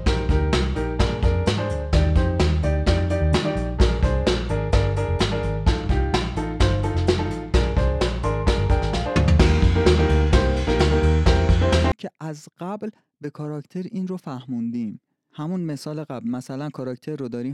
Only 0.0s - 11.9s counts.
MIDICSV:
0, 0, Header, 1, 4, 480
1, 0, Start_track
1, 0, Key_signature, -3, "major"
1, 0, Tempo, 466563
1, 68, Time_signature, 4, 2, 24, 8
1, 12262, End_track
2, 0, Start_track
2, 0, Title_t, "Grand piano"
2, 0, Program_c, 0, 0
2, 0, Note_on_c, 0, 72, 57
2, 0, Note_on_c, 0, 75, 62
2, 62, Note_on_c, 0, 63, 72
2, 66, Note_on_c, 0, 67, 64
2, 66, Note_on_c, 0, 70, 84
2, 221, Note_off_c, 0, 63, 0
2, 223, Note_off_c, 0, 67, 0
2, 223, Note_off_c, 0, 70, 0
2, 284, Note_off_c, 0, 75, 0
2, 289, Note_off_c, 0, 72, 0
2, 308, Note_on_c, 0, 63, 77
2, 311, Note_on_c, 0, 67, 71
2, 315, Note_on_c, 0, 70, 87
2, 620, Note_off_c, 0, 63, 0
2, 622, Note_off_c, 0, 67, 0
2, 624, Note_off_c, 0, 70, 0
2, 774, Note_on_c, 0, 63, 77
2, 780, Note_on_c, 0, 67, 69
2, 783, Note_on_c, 0, 70, 80
2, 937, Note_off_c, 0, 63, 0
2, 940, Note_off_c, 0, 67, 0
2, 941, Note_off_c, 0, 70, 0
2, 1017, Note_on_c, 0, 62, 79
2, 1021, Note_on_c, 0, 70, 87
2, 1023, Note_on_c, 0, 68, 72
2, 1178, Note_off_c, 0, 62, 0
2, 1180, Note_off_c, 0, 70, 0
2, 1181, Note_off_c, 0, 68, 0
2, 1267, Note_on_c, 0, 68, 66
2, 1268, Note_on_c, 0, 62, 73
2, 1274, Note_on_c, 0, 70, 85
2, 1501, Note_off_c, 0, 68, 0
2, 1502, Note_off_c, 0, 62, 0
2, 1505, Note_off_c, 0, 70, 0
2, 1625, Note_on_c, 0, 68, 68
2, 1626, Note_on_c, 0, 62, 76
2, 1628, Note_on_c, 0, 72, 84
2, 1860, Note_off_c, 0, 62, 0
2, 1860, Note_off_c, 0, 68, 0
2, 1861, Note_off_c, 0, 72, 0
2, 1986, Note_on_c, 0, 63, 75
2, 1989, Note_on_c, 0, 67, 65
2, 1990, Note_on_c, 0, 74, 81
2, 2142, Note_off_c, 0, 63, 0
2, 2144, Note_off_c, 0, 67, 0
2, 2144, Note_off_c, 0, 74, 0
2, 2221, Note_on_c, 0, 63, 79
2, 2225, Note_on_c, 0, 67, 70
2, 2226, Note_on_c, 0, 72, 82
2, 2536, Note_off_c, 0, 63, 0
2, 2538, Note_off_c, 0, 67, 0
2, 2538, Note_off_c, 0, 72, 0
2, 2703, Note_on_c, 0, 63, 73
2, 2709, Note_on_c, 0, 67, 69
2, 2711, Note_on_c, 0, 74, 84
2, 2861, Note_off_c, 0, 63, 0
2, 2864, Note_off_c, 0, 67, 0
2, 2864, Note_off_c, 0, 74, 0
2, 2952, Note_on_c, 0, 67, 72
2, 2954, Note_on_c, 0, 63, 78
2, 2955, Note_on_c, 0, 74, 87
2, 3105, Note_off_c, 0, 67, 0
2, 3106, Note_off_c, 0, 63, 0
2, 3107, Note_off_c, 0, 74, 0
2, 3190, Note_on_c, 0, 63, 77
2, 3192, Note_on_c, 0, 67, 75
2, 3195, Note_on_c, 0, 74, 87
2, 3422, Note_off_c, 0, 63, 0
2, 3423, Note_off_c, 0, 67, 0
2, 3425, Note_off_c, 0, 74, 0
2, 3542, Note_on_c, 0, 63, 78
2, 3546, Note_on_c, 0, 67, 72
2, 3547, Note_on_c, 0, 74, 86
2, 3778, Note_off_c, 0, 63, 0
2, 3780, Note_off_c, 0, 67, 0
2, 3780, Note_off_c, 0, 74, 0
2, 3894, Note_on_c, 0, 68, 69
2, 3895, Note_on_c, 0, 62, 75
2, 3900, Note_on_c, 0, 70, 82
2, 4056, Note_off_c, 0, 62, 0
2, 4056, Note_off_c, 0, 68, 0
2, 4059, Note_off_c, 0, 70, 0
2, 4145, Note_on_c, 0, 62, 74
2, 4147, Note_on_c, 0, 68, 73
2, 4147, Note_on_c, 0, 72, 91
2, 4458, Note_off_c, 0, 62, 0
2, 4459, Note_off_c, 0, 68, 0
2, 4459, Note_off_c, 0, 72, 0
2, 4626, Note_on_c, 0, 62, 80
2, 4631, Note_on_c, 0, 68, 72
2, 4633, Note_on_c, 0, 70, 81
2, 4782, Note_off_c, 0, 62, 0
2, 4784, Note_off_c, 0, 68, 0
2, 4785, Note_off_c, 0, 70, 0
2, 4868, Note_on_c, 0, 62, 81
2, 4868, Note_on_c, 0, 68, 73
2, 4871, Note_on_c, 0, 70, 89
2, 5023, Note_off_c, 0, 62, 0
2, 5023, Note_off_c, 0, 68, 0
2, 5024, Note_off_c, 0, 70, 0
2, 5112, Note_on_c, 0, 62, 74
2, 5112, Note_on_c, 0, 70, 87
2, 5114, Note_on_c, 0, 68, 70
2, 5343, Note_off_c, 0, 62, 0
2, 5343, Note_off_c, 0, 70, 0
2, 5344, Note_off_c, 0, 68, 0
2, 5468, Note_on_c, 0, 62, 76
2, 5468, Note_on_c, 0, 68, 73
2, 5472, Note_on_c, 0, 70, 87
2, 5701, Note_off_c, 0, 62, 0
2, 5701, Note_off_c, 0, 68, 0
2, 5703, Note_off_c, 0, 70, 0
2, 5826, Note_on_c, 0, 69, 89
2, 5829, Note_on_c, 0, 63, 75
2, 5831, Note_on_c, 0, 65, 70
2, 5982, Note_off_c, 0, 69, 0
2, 5984, Note_off_c, 0, 63, 0
2, 5984, Note_off_c, 0, 65, 0
2, 6067, Note_on_c, 0, 63, 78
2, 6072, Note_on_c, 0, 65, 68
2, 6073, Note_on_c, 0, 67, 89
2, 6379, Note_off_c, 0, 63, 0
2, 6381, Note_off_c, 0, 65, 0
2, 6382, Note_off_c, 0, 67, 0
2, 6550, Note_on_c, 0, 65, 72
2, 6553, Note_on_c, 0, 63, 77
2, 6555, Note_on_c, 0, 69, 89
2, 6704, Note_off_c, 0, 65, 0
2, 6705, Note_off_c, 0, 63, 0
2, 6706, Note_off_c, 0, 69, 0
2, 6786, Note_on_c, 0, 63, 79
2, 6793, Note_on_c, 0, 65, 74
2, 6795, Note_on_c, 0, 72, 87
2, 6942, Note_off_c, 0, 63, 0
2, 6945, Note_off_c, 0, 65, 0
2, 6947, Note_off_c, 0, 72, 0
2, 7027, Note_on_c, 0, 63, 76
2, 7030, Note_on_c, 0, 65, 73
2, 7034, Note_on_c, 0, 69, 85
2, 7261, Note_off_c, 0, 63, 0
2, 7262, Note_off_c, 0, 65, 0
2, 7264, Note_off_c, 0, 69, 0
2, 7392, Note_on_c, 0, 63, 78
2, 7394, Note_on_c, 0, 69, 89
2, 7395, Note_on_c, 0, 65, 72
2, 7623, Note_off_c, 0, 63, 0
2, 7624, Note_off_c, 0, 69, 0
2, 7625, Note_off_c, 0, 65, 0
2, 7757, Note_on_c, 0, 62, 74
2, 7759, Note_on_c, 0, 68, 72
2, 7760, Note_on_c, 0, 70, 88
2, 7908, Note_off_c, 0, 62, 0
2, 7909, Note_off_c, 0, 68, 0
2, 7909, Note_off_c, 0, 70, 0
2, 7988, Note_on_c, 0, 62, 80
2, 7992, Note_on_c, 0, 68, 70
2, 7992, Note_on_c, 0, 72, 83
2, 8300, Note_off_c, 0, 62, 0
2, 8302, Note_off_c, 0, 68, 0
2, 8302, Note_off_c, 0, 72, 0
2, 8472, Note_on_c, 0, 84, 64
2, 8473, Note_on_c, 0, 62, 79
2, 8475, Note_on_c, 0, 68, 70
2, 8475, Note_on_c, 0, 70, 85
2, 8626, Note_off_c, 0, 62, 0
2, 8627, Note_off_c, 0, 68, 0
2, 8627, Note_off_c, 0, 70, 0
2, 8693, Note_off_c, 0, 84, 0
2, 8708, Note_on_c, 0, 68, 71
2, 8709, Note_on_c, 0, 62, 78
2, 8710, Note_on_c, 0, 82, 73
2, 8715, Note_on_c, 0, 70, 89
2, 8864, Note_off_c, 0, 62, 0
2, 8864, Note_off_c, 0, 68, 0
2, 8867, Note_off_c, 0, 70, 0
2, 8932, Note_off_c, 0, 82, 0
2, 8947, Note_on_c, 0, 62, 73
2, 8949, Note_on_c, 0, 68, 73
2, 8949, Note_on_c, 0, 79, 65
2, 8951, Note_on_c, 0, 70, 82
2, 9171, Note_off_c, 0, 79, 0
2, 9181, Note_off_c, 0, 62, 0
2, 9182, Note_off_c, 0, 68, 0
2, 9183, Note_off_c, 0, 70, 0
2, 9192, Note_on_c, 0, 77, 69
2, 9315, Note_on_c, 0, 62, 81
2, 9317, Note_on_c, 0, 68, 66
2, 9319, Note_on_c, 0, 72, 82
2, 9545, Note_off_c, 0, 62, 0
2, 9546, Note_off_c, 0, 68, 0
2, 9547, Note_off_c, 0, 72, 0
2, 9636, Note_off_c, 0, 77, 0
2, 9671, Note_on_c, 0, 58, 82
2, 9672, Note_on_c, 0, 67, 71
2, 9673, Note_on_c, 0, 63, 74
2, 9674, Note_on_c, 0, 70, 91
2, 9903, Note_off_c, 0, 58, 0
2, 9904, Note_off_c, 0, 63, 0
2, 9904, Note_off_c, 0, 67, 0
2, 9904, Note_off_c, 0, 70, 0
2, 10034, Note_on_c, 0, 58, 88
2, 10035, Note_on_c, 0, 63, 75
2, 10036, Note_on_c, 0, 67, 79
2, 10038, Note_on_c, 0, 70, 93
2, 10186, Note_off_c, 0, 58, 0
2, 10187, Note_off_c, 0, 63, 0
2, 10187, Note_off_c, 0, 67, 0
2, 10188, Note_off_c, 0, 70, 0
2, 10269, Note_on_c, 0, 63, 87
2, 10270, Note_on_c, 0, 58, 90
2, 10271, Note_on_c, 0, 67, 84
2, 10276, Note_on_c, 0, 70, 98
2, 10502, Note_off_c, 0, 58, 0
2, 10502, Note_off_c, 0, 63, 0
2, 10503, Note_off_c, 0, 67, 0
2, 10505, Note_off_c, 0, 70, 0
2, 10622, Note_on_c, 0, 58, 89
2, 10624, Note_on_c, 0, 72, 97
2, 10625, Note_on_c, 0, 63, 79
2, 10625, Note_on_c, 0, 67, 81
2, 10858, Note_off_c, 0, 58, 0
2, 10859, Note_off_c, 0, 72, 0
2, 10860, Note_off_c, 0, 63, 0
2, 10860, Note_off_c, 0, 67, 0
2, 10976, Note_on_c, 0, 58, 86
2, 10978, Note_on_c, 0, 63, 79
2, 10978, Note_on_c, 0, 67, 80
2, 10981, Note_on_c, 0, 70, 93
2, 11137, Note_off_c, 0, 58, 0
2, 11138, Note_off_c, 0, 63, 0
2, 11138, Note_off_c, 0, 67, 0
2, 11139, Note_off_c, 0, 70, 0
2, 11219, Note_on_c, 0, 58, 85
2, 11222, Note_on_c, 0, 63, 79
2, 11223, Note_on_c, 0, 67, 81
2, 11226, Note_on_c, 0, 70, 92
2, 11457, Note_off_c, 0, 58, 0
2, 11458, Note_off_c, 0, 63, 0
2, 11459, Note_off_c, 0, 67, 0
2, 11460, Note_off_c, 0, 70, 0
2, 11581, Note_on_c, 0, 60, 80
2, 11582, Note_on_c, 0, 64, 76
2, 11587, Note_on_c, 0, 70, 90
2, 11588, Note_on_c, 0, 67, 75
2, 11818, Note_off_c, 0, 60, 0
2, 11818, Note_off_c, 0, 64, 0
2, 11821, Note_off_c, 0, 67, 0
2, 11821, Note_off_c, 0, 70, 0
2, 11945, Note_on_c, 0, 60, 83
2, 11946, Note_on_c, 0, 64, 77
2, 11950, Note_on_c, 0, 67, 76
2, 11951, Note_on_c, 0, 72, 92
2, 12101, Note_off_c, 0, 60, 0
2, 12102, Note_off_c, 0, 64, 0
2, 12104, Note_off_c, 0, 67, 0
2, 12104, Note_off_c, 0, 72, 0
2, 12182, Note_on_c, 0, 60, 99
2, 12183, Note_on_c, 0, 67, 85
2, 12186, Note_on_c, 0, 64, 85
2, 12188, Note_on_c, 0, 72, 99
2, 12262, Note_off_c, 0, 60, 0
2, 12262, Note_off_c, 0, 64, 0
2, 12262, Note_off_c, 0, 67, 0
2, 12262, Note_off_c, 0, 72, 0
2, 12262, End_track
3, 0, Start_track
3, 0, Title_t, "Fingered electric bass"
3, 0, Program_c, 1, 33
3, 60, Note_on_c, 1, 34, 97
3, 271, Note_off_c, 1, 34, 0
3, 299, Note_on_c, 1, 38, 80
3, 510, Note_off_c, 1, 38, 0
3, 543, Note_on_c, 1, 36, 77
3, 752, Note_off_c, 1, 36, 0
3, 791, Note_on_c, 1, 34, 73
3, 996, Note_off_c, 1, 34, 0
3, 1027, Note_on_c, 1, 46, 91
3, 1234, Note_off_c, 1, 46, 0
3, 1260, Note_on_c, 1, 41, 83
3, 1470, Note_off_c, 1, 41, 0
3, 1510, Note_on_c, 1, 44, 85
3, 1750, Note_off_c, 1, 44, 0
3, 1750, Note_on_c, 1, 38, 80
3, 1955, Note_off_c, 1, 38, 0
3, 1982, Note_on_c, 1, 39, 96
3, 2191, Note_off_c, 1, 39, 0
3, 2220, Note_on_c, 1, 41, 83
3, 2430, Note_off_c, 1, 41, 0
3, 2463, Note_on_c, 1, 39, 89
3, 2672, Note_off_c, 1, 39, 0
3, 2707, Note_on_c, 1, 38, 78
3, 2914, Note_off_c, 1, 38, 0
3, 2944, Note_on_c, 1, 41, 83
3, 3256, Note_off_c, 1, 41, 0
3, 3298, Note_on_c, 1, 39, 83
3, 3417, Note_on_c, 1, 51, 86
3, 3432, Note_off_c, 1, 39, 0
3, 3628, Note_off_c, 1, 51, 0
3, 3656, Note_on_c, 1, 34, 87
3, 3867, Note_off_c, 1, 34, 0
3, 3911, Note_on_c, 1, 34, 94
3, 4116, Note_off_c, 1, 34, 0
3, 4143, Note_on_c, 1, 36, 89
3, 4351, Note_off_c, 1, 36, 0
3, 4392, Note_on_c, 1, 34, 84
3, 4596, Note_off_c, 1, 34, 0
3, 4626, Note_on_c, 1, 32, 78
3, 4833, Note_off_c, 1, 32, 0
3, 4867, Note_on_c, 1, 31, 94
3, 5177, Note_off_c, 1, 31, 0
3, 5228, Note_on_c, 1, 29, 77
3, 5331, Note_off_c, 1, 29, 0
3, 5345, Note_on_c, 1, 32, 81
3, 5553, Note_off_c, 1, 32, 0
3, 5592, Note_on_c, 1, 32, 82
3, 5796, Note_off_c, 1, 32, 0
3, 5833, Note_on_c, 1, 33, 94
3, 6037, Note_off_c, 1, 33, 0
3, 6060, Note_on_c, 1, 36, 79
3, 6270, Note_off_c, 1, 36, 0
3, 6304, Note_on_c, 1, 34, 79
3, 6512, Note_off_c, 1, 34, 0
3, 6536, Note_on_c, 1, 33, 75
3, 6747, Note_off_c, 1, 33, 0
3, 6794, Note_on_c, 1, 31, 87
3, 7101, Note_off_c, 1, 31, 0
3, 7142, Note_on_c, 1, 29, 75
3, 7506, Note_off_c, 1, 29, 0
3, 7506, Note_on_c, 1, 33, 84
3, 7713, Note_off_c, 1, 33, 0
3, 7754, Note_on_c, 1, 34, 100
3, 7958, Note_off_c, 1, 34, 0
3, 7988, Note_on_c, 1, 36, 94
3, 8194, Note_off_c, 1, 36, 0
3, 8238, Note_on_c, 1, 34, 84
3, 8440, Note_off_c, 1, 34, 0
3, 8473, Note_on_c, 1, 32, 86
3, 8677, Note_off_c, 1, 32, 0
3, 8825, Note_on_c, 1, 31, 82
3, 8929, Note_off_c, 1, 31, 0
3, 8948, Note_on_c, 1, 29, 74
3, 9051, Note_off_c, 1, 29, 0
3, 9065, Note_on_c, 1, 32, 78
3, 9169, Note_off_c, 1, 32, 0
3, 9192, Note_on_c, 1, 34, 92
3, 9293, Note_off_c, 1, 34, 0
3, 9426, Note_on_c, 1, 38, 87
3, 9634, Note_off_c, 1, 38, 0
3, 9666, Note_on_c, 1, 39, 109
3, 9873, Note_off_c, 1, 39, 0
3, 9900, Note_on_c, 1, 41, 91
3, 10110, Note_off_c, 1, 41, 0
3, 10136, Note_on_c, 1, 39, 93
3, 10348, Note_off_c, 1, 39, 0
3, 10383, Note_on_c, 1, 38, 93
3, 10591, Note_off_c, 1, 38, 0
3, 10629, Note_on_c, 1, 36, 88
3, 10938, Note_off_c, 1, 36, 0
3, 10982, Note_on_c, 1, 34, 86
3, 11087, Note_off_c, 1, 34, 0
3, 11102, Note_on_c, 1, 38, 91
3, 11311, Note_off_c, 1, 38, 0
3, 11341, Note_on_c, 1, 39, 93
3, 11550, Note_off_c, 1, 39, 0
3, 11585, Note_on_c, 1, 40, 107
3, 11792, Note_off_c, 1, 40, 0
3, 11821, Note_on_c, 1, 41, 94
3, 12030, Note_off_c, 1, 41, 0
3, 12059, Note_on_c, 1, 40, 105
3, 12262, Note_off_c, 1, 40, 0
3, 12262, End_track
4, 0, Start_track
4, 0, Title_t, "Drums"
4, 63, Note_on_c, 9, 36, 98
4, 63, Note_on_c, 9, 42, 77
4, 67, Note_on_c, 9, 38, 89
4, 166, Note_off_c, 9, 36, 0
4, 166, Note_off_c, 9, 42, 0
4, 170, Note_off_c, 9, 38, 0
4, 298, Note_on_c, 9, 36, 78
4, 303, Note_on_c, 9, 42, 65
4, 401, Note_off_c, 9, 36, 0
4, 406, Note_off_c, 9, 42, 0
4, 540, Note_on_c, 9, 42, 73
4, 542, Note_on_c, 9, 38, 110
4, 643, Note_off_c, 9, 42, 0
4, 645, Note_off_c, 9, 38, 0
4, 779, Note_on_c, 9, 42, 66
4, 882, Note_off_c, 9, 42, 0
4, 1022, Note_on_c, 9, 42, 74
4, 1024, Note_on_c, 9, 36, 85
4, 1027, Note_on_c, 9, 38, 100
4, 1125, Note_off_c, 9, 42, 0
4, 1127, Note_off_c, 9, 36, 0
4, 1130, Note_off_c, 9, 38, 0
4, 1261, Note_on_c, 9, 36, 89
4, 1261, Note_on_c, 9, 42, 67
4, 1364, Note_off_c, 9, 36, 0
4, 1364, Note_off_c, 9, 42, 0
4, 1501, Note_on_c, 9, 42, 75
4, 1515, Note_on_c, 9, 38, 103
4, 1604, Note_off_c, 9, 42, 0
4, 1617, Note_off_c, 9, 38, 0
4, 1744, Note_on_c, 9, 42, 59
4, 1847, Note_off_c, 9, 42, 0
4, 1981, Note_on_c, 9, 42, 75
4, 1984, Note_on_c, 9, 36, 101
4, 1985, Note_on_c, 9, 38, 92
4, 2084, Note_off_c, 9, 42, 0
4, 2087, Note_off_c, 9, 36, 0
4, 2088, Note_off_c, 9, 38, 0
4, 2217, Note_on_c, 9, 42, 69
4, 2218, Note_on_c, 9, 36, 80
4, 2320, Note_off_c, 9, 42, 0
4, 2321, Note_off_c, 9, 36, 0
4, 2462, Note_on_c, 9, 42, 83
4, 2465, Note_on_c, 9, 38, 110
4, 2565, Note_off_c, 9, 42, 0
4, 2568, Note_off_c, 9, 38, 0
4, 2706, Note_on_c, 9, 42, 68
4, 2809, Note_off_c, 9, 42, 0
4, 2947, Note_on_c, 9, 42, 74
4, 2948, Note_on_c, 9, 36, 79
4, 2952, Note_on_c, 9, 38, 99
4, 3050, Note_off_c, 9, 42, 0
4, 3051, Note_off_c, 9, 36, 0
4, 3055, Note_off_c, 9, 38, 0
4, 3189, Note_on_c, 9, 42, 67
4, 3291, Note_off_c, 9, 42, 0
4, 3424, Note_on_c, 9, 42, 75
4, 3438, Note_on_c, 9, 38, 104
4, 3527, Note_off_c, 9, 42, 0
4, 3541, Note_off_c, 9, 38, 0
4, 3667, Note_on_c, 9, 42, 60
4, 3770, Note_off_c, 9, 42, 0
4, 3908, Note_on_c, 9, 36, 103
4, 3914, Note_on_c, 9, 42, 78
4, 3917, Note_on_c, 9, 38, 95
4, 4011, Note_off_c, 9, 36, 0
4, 4017, Note_off_c, 9, 42, 0
4, 4020, Note_off_c, 9, 38, 0
4, 4142, Note_on_c, 9, 36, 81
4, 4147, Note_on_c, 9, 42, 71
4, 4245, Note_off_c, 9, 36, 0
4, 4250, Note_off_c, 9, 42, 0
4, 4387, Note_on_c, 9, 42, 79
4, 4389, Note_on_c, 9, 38, 114
4, 4490, Note_off_c, 9, 42, 0
4, 4492, Note_off_c, 9, 38, 0
4, 4619, Note_on_c, 9, 42, 68
4, 4722, Note_off_c, 9, 42, 0
4, 4860, Note_on_c, 9, 42, 75
4, 4865, Note_on_c, 9, 38, 95
4, 4867, Note_on_c, 9, 36, 83
4, 4963, Note_off_c, 9, 42, 0
4, 4968, Note_off_c, 9, 38, 0
4, 4970, Note_off_c, 9, 36, 0
4, 5104, Note_on_c, 9, 42, 66
4, 5207, Note_off_c, 9, 42, 0
4, 5340, Note_on_c, 9, 42, 77
4, 5354, Note_on_c, 9, 38, 99
4, 5443, Note_off_c, 9, 42, 0
4, 5457, Note_off_c, 9, 38, 0
4, 5587, Note_on_c, 9, 42, 58
4, 5689, Note_off_c, 9, 42, 0
4, 5829, Note_on_c, 9, 36, 105
4, 5832, Note_on_c, 9, 42, 75
4, 5835, Note_on_c, 9, 38, 91
4, 5932, Note_off_c, 9, 36, 0
4, 5934, Note_off_c, 9, 42, 0
4, 5938, Note_off_c, 9, 38, 0
4, 6062, Note_on_c, 9, 36, 83
4, 6063, Note_on_c, 9, 42, 70
4, 6165, Note_off_c, 9, 36, 0
4, 6165, Note_off_c, 9, 42, 0
4, 6313, Note_on_c, 9, 42, 78
4, 6315, Note_on_c, 9, 38, 110
4, 6415, Note_off_c, 9, 42, 0
4, 6418, Note_off_c, 9, 38, 0
4, 6545, Note_on_c, 9, 42, 70
4, 6648, Note_off_c, 9, 42, 0
4, 6789, Note_on_c, 9, 42, 83
4, 6792, Note_on_c, 9, 36, 82
4, 6794, Note_on_c, 9, 38, 100
4, 6892, Note_off_c, 9, 42, 0
4, 6895, Note_off_c, 9, 36, 0
4, 6897, Note_off_c, 9, 38, 0
4, 7027, Note_on_c, 9, 42, 67
4, 7130, Note_off_c, 9, 42, 0
4, 7163, Note_on_c, 9, 38, 30
4, 7266, Note_off_c, 9, 38, 0
4, 7274, Note_on_c, 9, 42, 73
4, 7287, Note_on_c, 9, 38, 105
4, 7376, Note_off_c, 9, 42, 0
4, 7390, Note_off_c, 9, 38, 0
4, 7517, Note_on_c, 9, 42, 65
4, 7620, Note_off_c, 9, 42, 0
4, 7753, Note_on_c, 9, 42, 79
4, 7755, Note_on_c, 9, 36, 108
4, 7757, Note_on_c, 9, 38, 90
4, 7856, Note_off_c, 9, 42, 0
4, 7858, Note_off_c, 9, 36, 0
4, 7860, Note_off_c, 9, 38, 0
4, 7990, Note_on_c, 9, 36, 84
4, 7999, Note_on_c, 9, 42, 63
4, 8093, Note_off_c, 9, 36, 0
4, 8102, Note_off_c, 9, 42, 0
4, 8238, Note_on_c, 9, 42, 84
4, 8240, Note_on_c, 9, 38, 117
4, 8341, Note_off_c, 9, 42, 0
4, 8343, Note_off_c, 9, 38, 0
4, 8468, Note_on_c, 9, 42, 68
4, 8571, Note_off_c, 9, 42, 0
4, 8714, Note_on_c, 9, 36, 83
4, 8714, Note_on_c, 9, 42, 79
4, 8719, Note_on_c, 9, 38, 99
4, 8817, Note_off_c, 9, 36, 0
4, 8817, Note_off_c, 9, 42, 0
4, 8822, Note_off_c, 9, 38, 0
4, 8947, Note_on_c, 9, 36, 84
4, 8947, Note_on_c, 9, 42, 70
4, 9050, Note_off_c, 9, 36, 0
4, 9050, Note_off_c, 9, 42, 0
4, 9073, Note_on_c, 9, 38, 30
4, 9176, Note_off_c, 9, 38, 0
4, 9189, Note_on_c, 9, 38, 52
4, 9292, Note_off_c, 9, 38, 0
4, 9422, Note_on_c, 9, 45, 81
4, 9525, Note_off_c, 9, 45, 0
4, 9545, Note_on_c, 9, 43, 79
4, 9648, Note_off_c, 9, 43, 0
4, 9661, Note_on_c, 9, 49, 101
4, 9665, Note_on_c, 9, 38, 96
4, 9666, Note_on_c, 9, 36, 118
4, 9764, Note_off_c, 9, 49, 0
4, 9768, Note_off_c, 9, 38, 0
4, 9769, Note_off_c, 9, 36, 0
4, 9901, Note_on_c, 9, 36, 95
4, 9905, Note_on_c, 9, 51, 61
4, 10004, Note_off_c, 9, 36, 0
4, 10008, Note_off_c, 9, 51, 0
4, 10145, Note_on_c, 9, 51, 67
4, 10147, Note_on_c, 9, 38, 122
4, 10247, Note_off_c, 9, 51, 0
4, 10250, Note_off_c, 9, 38, 0
4, 10383, Note_on_c, 9, 51, 60
4, 10486, Note_off_c, 9, 51, 0
4, 10622, Note_on_c, 9, 51, 73
4, 10627, Note_on_c, 9, 36, 96
4, 10627, Note_on_c, 9, 38, 107
4, 10725, Note_off_c, 9, 51, 0
4, 10730, Note_off_c, 9, 36, 0
4, 10730, Note_off_c, 9, 38, 0
4, 10868, Note_on_c, 9, 51, 58
4, 10971, Note_off_c, 9, 51, 0
4, 10993, Note_on_c, 9, 38, 33
4, 11096, Note_off_c, 9, 38, 0
4, 11102, Note_on_c, 9, 51, 69
4, 11115, Note_on_c, 9, 38, 115
4, 11204, Note_off_c, 9, 51, 0
4, 11218, Note_off_c, 9, 38, 0
4, 11347, Note_on_c, 9, 51, 55
4, 11450, Note_off_c, 9, 51, 0
4, 11584, Note_on_c, 9, 51, 69
4, 11586, Note_on_c, 9, 36, 117
4, 11588, Note_on_c, 9, 38, 95
4, 11687, Note_off_c, 9, 51, 0
4, 11689, Note_off_c, 9, 36, 0
4, 11691, Note_off_c, 9, 38, 0
4, 11820, Note_on_c, 9, 36, 89
4, 11821, Note_on_c, 9, 51, 62
4, 11923, Note_off_c, 9, 36, 0
4, 11924, Note_off_c, 9, 51, 0
4, 12060, Note_on_c, 9, 51, 72
4, 12062, Note_on_c, 9, 38, 119
4, 12162, Note_off_c, 9, 51, 0
4, 12165, Note_off_c, 9, 38, 0
4, 12262, End_track
0, 0, End_of_file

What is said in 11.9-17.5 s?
که از قبل به کاراکتر این رو فهموندیم. همون مثال قبل. مثلا کاراکتر رو داریم